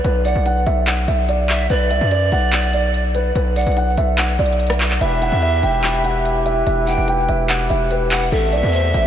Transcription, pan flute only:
0.25 0.45 F#5 medium
1.49 1.69 E5 medium
1.70 3.31 D5 loud
3.56 3.76 F#5 medium
5.01 6.62 E5 loud
6.87 7.07 G5 medium
8.11 8.31 F#5 medium
8.32 9.07 E5 loud

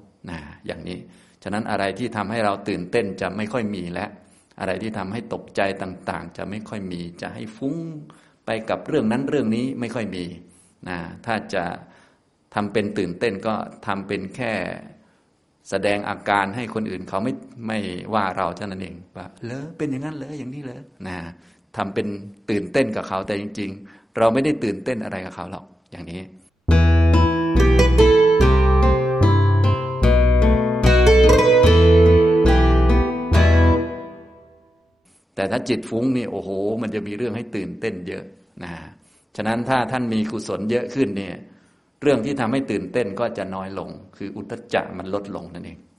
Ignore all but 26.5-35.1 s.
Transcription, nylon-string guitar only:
26.71 28.37 E3 soft
27.14 27.55 E4 soft
27.56 27.98 B3 soft
28.00 28.40 E4 soft
28.42 29.99 C3 medium
28.83 29.21 C4 soft
29.23 29.61 E4 soft
29.64 30.02 C4 soft
30.03 30.81 B2 medium
30.42 30.82 A3 soft
30.83 31.61 B2 medium
31.23 31.62 D#4 soft
31.63 32.45 E3 medium
32.06 32.46 B3 soft
32.46 32.88 E3 soft
32.89 33.31 B3 soft
33.33 33.73 E2 soft
33.33 33.73 B2 soft
33.33 33.73 E3 soft
33.33 33.74 G3 soft
33.33 33.74 B3 soft

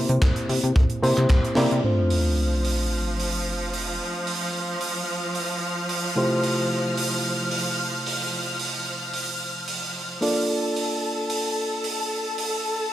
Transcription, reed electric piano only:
0.00 0.99 A#3 medium
0.00 0.99 C4 medium
0.00 1.00 E4 medium
0.00 1.00 G4 medium
0.00 1.00 C5 medium
1.02 1.54 A#3 medium
1.02 1.54 C4 medium
1.02 1.54 E4 medium
1.02 1.54 G4 medium
1.02 1.54 C5 loud
1.56 1.81 A#3 medium
1.56 1.81 C4 medium
1.56 1.81 E4 medium
1.56 1.81 G4 medium
1.56 1.81 D5 loud
1.83 6.13 A3 medium
1.83 6.13 C4 medium
1.83 6.14 D4 medium
1.83 6.14 F4 medium
1.83 6.14 C5 medium
6.15 10.18 C3 medium
6.15 10.19 A3 medium
6.15 10.19 E4 medium
6.15 10.19 F4 medium
6.15 10.19 G4 medium
6.15 10.19 C5 medium
10.21 12.93 A#3 medium
10.21 12.93 D4 medium
10.21 12.93 F4 medium
10.21 12.93 A4 medium
10.21 12.93 D5 medium

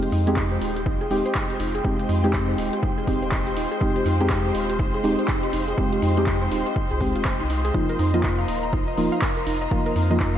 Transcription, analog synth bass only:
0.12 0.58 F2 loud
0.61 0.88 D#1 medium
0.86 0.98 G#1 medium
1.11 1.22 D#1 medium
1.60 1.80 F1 medium
1.84 2.05 F1 medium
2.09 2.55 F2 loud
2.58 2.70 D#1 medium
3.07 3.66 D#1 medium
3.81 4.02 F1 medium
4.06 4.52 F2 loud
4.55 4.81 D#1 medium
4.79 4.91 G#1 medium
5.04 5.16 D#1 medium
5.53 5.74 F1 medium
5.78 5.98 F1 medium
6.02 6.48 F2 loud
6.51 6.63 D#1 medium
6.91 7.17 C2 loud
7.16 7.42 D#1 medium
7.40 7.71 C2 loud
7.74 7.95 F1 medium
7.99 8.45 F2 loud
8.48 8.74 D#1 medium
8.73 8.85 G#1 medium
8.97 9.09 D#1 medium
9.47 9.67 F1 medium
9.71 9.92 F1 medium
9.96 10.37 F2 loud

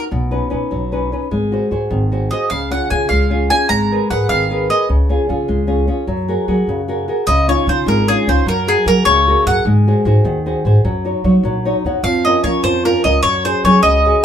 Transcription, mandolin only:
2.31 2.49 D#5 medium
2.50 2.70 F5 medium
2.72 2.90 F#5 medium
2.90 3.08 G#5 medium
3.09 3.50 F5 medium
3.50 3.68 G#5 medium
3.69 4.10 A#5 medium
4.11 4.29 F#5 medium
4.29 4.67 F5 medium
4.70 4.88 D#5 medium
7.27 7.47 D#5 medium
7.49 7.67 C#5 medium
7.69 7.86 C5 medium
7.88 8.08 A#4 medium
8.08 8.28 G#4 medium
8.29 8.46 C5 medium
8.48 8.69 A#4 medium
8.68 8.86 G#4 medium
8.88 9.05 A#4 medium
9.05 9.43 C#5 medium
9.47 9.64 F#5 medium
12.04 12.24 F5 medium
12.25 12.43 D#5 medium
12.44 12.62 C#5 medium
12.64 12.85 C5 medium
12.85 13.03 A#4 medium
13.04 13.22 D#5 medium
13.23 13.43 C#5 medium
13.45 13.63 C5 medium
13.65 13.82 C#5 medium
13.83 14.21 D#5 medium

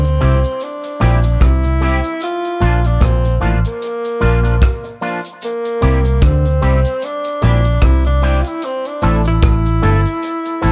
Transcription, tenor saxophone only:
0.00 0.65 C4 medium
0.64 1.45 D4 medium
1.43 2.22 E4 loud
2.24 2.88 F4 loud
2.86 3.05 D4 medium
3.04 3.37 C4 medium
3.67 4.99 A#3 medium
5.45 6.26 A#3 medium
6.25 7.06 C4 medium
7.05 7.44 D4 medium
7.44 7.86 D4 loud
7.84 8.06 E4 loud
8.07 8.43 D4 loud
8.41 8.49 F4 medium
8.47 8.66 E4 medium
8.65 8.89 C4 medium
8.87 9.26 D4 medium
9.28 10.72 E4 loud

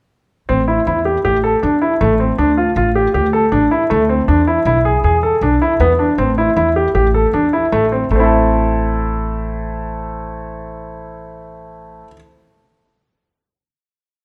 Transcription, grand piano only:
0.49 0.60 C4 medium
0.68 0.79 E4 medium
0.87 0.98 E4 medium
1.05 1.17 G4 medium
1.25 1.36 G4 medium
1.44 1.55 A4 medium
1.63 1.74 D4 medium
1.82 1.93 E4 medium
2.01 2.12 A3 medium
2.20 2.31 C4 medium
2.38 2.50 D4 medium
2.57 2.69 F4 medium
2.77 2.88 F4 medium
2.96 3.07 G4 medium
3.14 3.26 G4 medium
3.33 3.44 A4 medium
3.52 3.63 D4 medium
3.71 3.82 E4 medium
3.90 4.01 A3 medium
4.09 4.20 C4 medium
4.28 4.39 D4 medium
4.47 4.58 E4 medium
4.66 4.77 E4 medium
4.85 4.96 G#4 medium
5.04 5.15 G#4 medium
5.23 5.34 A4 medium
5.43 5.54 D4 medium
5.62 5.73 E4 medium
5.80 5.92 B3 medium
5.99 6.10 D4 medium
6.18 6.30 C4 medium
6.38 6.49 E4 medium
6.56 6.68 E4 medium
6.76 6.87 G4 medium
6.95 7.06 G4 medium
7.14 7.26 A4 medium
7.34 7.45 D4 medium
7.53 7.64 E4 medium
7.72 7.84 A3 medium
7.92 8.03 C4 medium
8.11 12.03 A3 medium
8.16 12.07 C4 medium
8.16 12.11 E4 medium
8.23 12.15 A4 medium

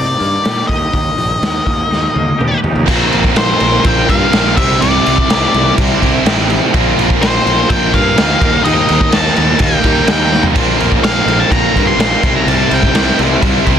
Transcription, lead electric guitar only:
0.00 0.67 D5 medium
0.68 2.59 D#5 medium
3.38 3.87 C5 medium
3.86 4.09 G5 loud
4.10 4.56 F5 medium
4.57 4.82 E5 loud
4.81 5.73 D5 medium
7.22 7.71 C5 medium
7.69 7.91 G5 loud
7.94 8.61 F5 loud
8.64 9.14 D#5 loud
9.13 9.57 A5 loud
9.63 10.06 G5 loud
10.10 10.42 G5 medium
11.04 11.41 F5 medium
11.40 11.51 A5 medium
11.52 11.85 A#5 loud
11.87 11.99 C6 medium
12.00 12.36 C6 loud
12.36 12.48 A#5 medium
12.48 12.72 A5 loud
12.74 13.17 G5 medium

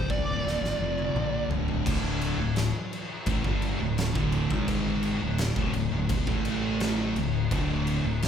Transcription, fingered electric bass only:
0.10 0.26 C2 medium
0.27 0.44 D1 loud
0.44 0.61 D#1 loud
0.61 0.77 G#1 loud
0.78 1.12 F1 medium
1.14 1.48 A#1 loud
1.48 1.83 D1 medium
1.86 2.36 D1 medium
2.37 2.71 D1 medium
3.26 3.44 A1 loud
3.45 3.78 G1 medium
3.80 4.13 D1 medium
4.16 4.49 D1 loud
4.51 5.18 G#1 medium
5.21 5.54 D1 medium
5.56 5.73 D1 loud
5.74 5.91 D1 medium
5.92 6.09 D1 medium
6.09 6.26 D1 medium
6.27 7.12 A1 medium
7.16 7.49 D1 medium
7.51 8.01 D1 medium
8.04 8.28 D1 medium

